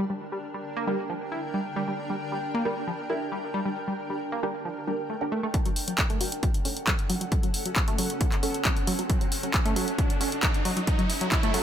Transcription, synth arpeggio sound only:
0.10 G3
0.32 G3
0.54 G3
0.77 A#3
0.87 G3
1.10 F3
1.32 E4
1.54 G3
1.76 G3
1.88 G3
2.10 G3
2.32 G3
2.54 A#3
2.65 G3
2.87 F3
3.10 E4
3.32 G3
3.54 G3
3.66 G3
3.88 G3
4.10 G3
4.32 A#3
4.43 G3
4.65 F3
4.87 G3
5.10 A3
5.32 A3
5.43 A3
5.66 F#3
5.88 F#3
6.10 A3
6.21 F#3
6.43 F3
6.65 C#4
6.87 F#3
7.10 F#3
7.21 F#3
7.43 F#3
7.66 F#3
7.88 A3
7.99 F#3
8.21 F3
8.43 C#4
8.65 F#3
8.87 F#3
8.99 F#3
9.21 F#3
9.43 F#3
9.66 A3
9.76 F#3
9.98 F3
10.21 C#4
10.43 F#3
10.65 F#3
10.77 F#3
10.99 F#3
11.21 F#3
11.43 A3
11.54 F#3

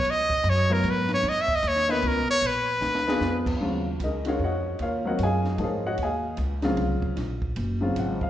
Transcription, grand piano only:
0.70 F#3 B3 E4 A#4
1.88 B3 E4 A#4 D#5
3.07 B3 D4 F4 G#4
3.61 C#3 F#3 C4 F4
4.04 D#4 G#4 A#4 D#5
4.25 D#3 G#3 C#4 F4 F#4 A#4 C#5 F5
4.44 F#4 C#5 D#5 F#5
4.82 F4 A#4 C#5 F5
5.05 F#3 C4 F4 F#4 A#4 C#5 D#5 F#5
5.23 G#4 D#5 F5 G#5
5.59 F3 A#3 D#4 G#4
5.63 F4 A#4 C#5 F5
5.86 F#4 C#5 D#5 F#5
6.03 G#4 D#5 F5 G#5
6.63 C#3 F#3 C4 F4
7.81 C#3 F#3 C4 F4
7.99 F#5
8.23 F5

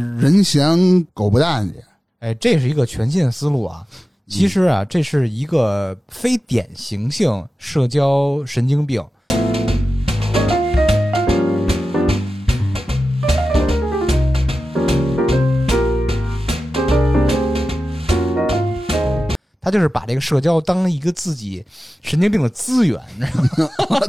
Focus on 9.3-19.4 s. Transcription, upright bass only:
Already playing: A1
9.68 F#1
10.08 G#1
10.48 D#2
10.88 G#2
11.28 G2
11.68 F2
12.08 G2
12.48 B2
12.59 G2
12.74 F2
12.88 C2
13.28 D#2
13.68 D2
14.08 C2
14.48 D#2
14.88 C#2
15.15 muted upright bass stroke
15.28 C2
15.68 A#1
16.08 G#1
16.48 D#2
16.89 C2
17.28 D2
17.69 D#2
18.08 F2
18.49 G#2
18.76 muted upright bass stroke
18.89 D#2
19.03 C2
19.16 G#1
19.29 C#2

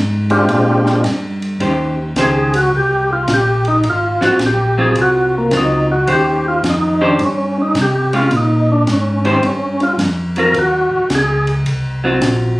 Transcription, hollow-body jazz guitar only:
1.60 D#3 C#4 G4 C5
2.17 D#3 C#4 G4 C5
4.21 F#3 C4 F4
4.78 F#3 C4 F4
5.52 F#3 C4 F4
6.07 D#3 C#4 G4 C5
7.01 D#3 C#4 G4 C5
8.13 G#3 C#4 F4
9.25 D#3 C#4 G4 C5
10.37 F#3 C4 F4
12.04 F#3 C4 F4

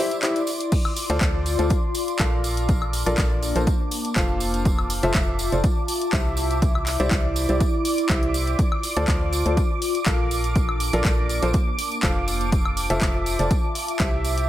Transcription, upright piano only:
0.00 E4 G4 C5 E5
0.23 E4 G4 C5 E5
1.10 F4 A4 C5 D5
1.21 F4 A4
1.59 F4 A4 C5 D5
2.20 F4 A4 A#4 F5
3.06 F4 A4 A#4 D5
3.18 F4 A4 A#4 D5
3.56 F4 A4 A#4 C5
4.16 F4 A4 C5 F5
5.03 F4 A4 C5 E5
5.15 F4 E5
5.52 F4 A4 C5 D5
6.13 E4 G4 C5 E5
7.00 E4 G4 C5 D5
7.11 E4 D5
7.49 E4 G4 C5 D5
8.10 E4 G4 C5 E5
8.96 F4 A4 C5 D5
9.08 F4
9.46 F4 A4 C5 D5
10.06 F4 A4 A#4 F5
10.93 F4 A4 A#4 D5
11.05 A4 A#4
11.43 F4 A4 A#4 C5
12.03 F4 A4 C5 F5
12.90 F4 A4 C5 E5
13.01 F4 A4 C5 E5
13.39 F4 A4 C5 D5
14.00 E4 G4 C5 E5

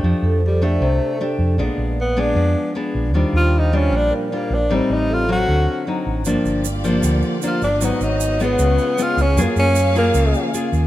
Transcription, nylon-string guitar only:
Already playing: A3 D4 G4
0.04 F3
0.62 A3 D4 G4
0.82 C3
1.20 A3 D4 G4
1.58 A#2 G#3 B3 D4
2.17 G#3 B3 D4
2.36 F3
2.75 G#3 B3 D4
3.14 D#3 G3 D4 F4
3.73 G3 D4 F4
3.92 A#2
4.32 G3 D4 F4
4.70 A2 G3 C4 D#4
5.29 F#3 C4
5.48 D3
5.87 F#3 C4 D#4
6.26 G2 F3 A#3 D4
6.84 F3 A#3 D4
7.03 D3
7.43 F3 A#3 D4
7.81 G#2 F#3 B3 D#4
8.40 G#3 B3 F4
8.59 C#3
8.98 G#3 B3 F4
9.37 F#3 A#3 F4 G#4
9.96 A#3 F4 G#4
10.15 C#3
10.54 A#3 F4 G#4

